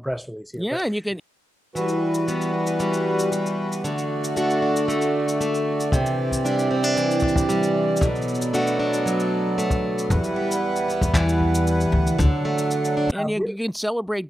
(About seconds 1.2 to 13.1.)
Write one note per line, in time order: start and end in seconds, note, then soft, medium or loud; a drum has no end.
1.75 3.84 E3 medium
1.75 3.82 E3 medium
1.75 3.82 G3 medium
1.75 5.89 F#4 medium
1.75 3.82 B4 medium
1.75 cabasa medium
1.88 cabasa soft
2.14 cabasa medium
2.28 2.79 G3 soft
2.28 2.52 B3 medium
2.28 4.37 F#4 medium
2.28 cabasa medium
2.41 cabasa soft
2.53 3.89 B3 medium
2.67 cabasa medium
2.80 3.30 G3 medium
2.80 cabasa medium
2.93 cabasa soft
3.19 cabasa medium
3.32 3.89 G3 medium
3.32 cabasa medium
3.46 cabasa soft
3.72 cabasa medium
3.84 5.91 D3 medium
3.84 5.96 D3 medium
3.84 5.91 A3 medium
3.84 10.06 D5 medium
3.84 cabasa medium
3.98 cabasa soft
4.24 cabasa medium
4.36 4.87 A3 medium
4.36 4.62 D4 medium
4.36 5.98 F#4 medium
4.36 cabasa medium
4.50 cabasa soft
4.62 6.45 D4 medium
4.76 cabasa medium
4.88 5.39 A3 medium
4.88 cabasa medium
5.01 cabasa soft
5.28 cabasa medium
5.41 5.98 A3 medium
5.41 cabasa medium
5.54 cabasa soft
5.80 cabasa medium
5.92 8.01 C3 medium
5.92 7.99 E3 medium
5.92 7.99 C4 medium
5.92 7.99 G4 medium
5.92 kick loud
5.92 cabasa medium
6.06 cabasa soft
6.32 kick medium
6.32 cabasa medium
6.45 7.48 G3 soft
6.45 6.70 D4 medium
6.45 8.07 E4 medium
6.45 cabasa medium
6.59 cabasa medium
6.71 6.84 C4 medium
6.84 8.06 D4 soft
6.84 cabasa medium
6.97 8.06 E3 medium
6.97 cabasa medium
7.11 cabasa soft
7.20 kick medium
7.20 cabasa soft
7.28 cabasa soft
7.36 kick loud
7.36 cabasa medium
7.49 8.06 G3 medium
7.49 cabasa medium
7.63 cabasa soft
7.96 cabasa medium
8.01 10.10 B2 medium
8.01 10.08 F#3 medium
8.01 10.08 B3 medium
8.01 10.08 A4 medium
8.01 kick loud
8.01 cabasa medium
8.15 cabasa soft
8.22 cabasa soft
8.28 cabasa soft
8.35 cabasa soft
8.42 cabasa medium
8.54 9.57 A3 medium
8.54 8.78 D4 medium
8.54 10.39 F#4 medium
8.54 cabasa medium
8.67 cabasa soft
8.79 10.15 D4 medium
8.93 cabasa medium
9.06 10.39 F#3 medium
9.06 cabasa medium
9.20 cabasa soft
9.58 10.15 A3 medium
9.58 cabasa medium
9.70 kick medium
9.70 cabasa soft
9.98 cabasa medium
10.10 12.19 E2 medium
10.10 10.18 E2 medium
10.10 12.17 G3 medium
10.10 12.17 E4 medium
10.10 12.17 B4 medium
10.10 13.12 F#5 medium
10.10 kick medium
10.10 cabasa medium
10.24 cabasa soft
10.36 12.24 G3 medium
10.51 cabasa medium
10.76 cabasa medium
10.88 12.24 B3 medium
10.88 cabasa soft
11.01 11.85 E2 medium
11.01 kick medium
11.01 cabasa medium
11.14 12.18 E3 medium
11.14 kick loud
11.14 clap medium
11.14 cabasa medium
11.29 cabasa soft
11.41 kick soft
11.55 cabasa medium
11.67 cabasa medium
11.81 cabasa soft
11.92 12.08 D2 medium
12.07 cabasa medium
12.19 12.27 D2 medium
12.19 13.12 D3 medium
12.19 13.12 F#3 medium
12.19 13.12 D4 medium
12.19 13.12 A4 medium
12.19 kick medium
12.19 cabasa medium
12.45 13.12 A3 medium
12.58 cabasa medium
12.71 cabasa medium
12.85 cabasa medium
12.97 13.12 D4 medium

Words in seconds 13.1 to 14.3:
and um, you, you, can celebrate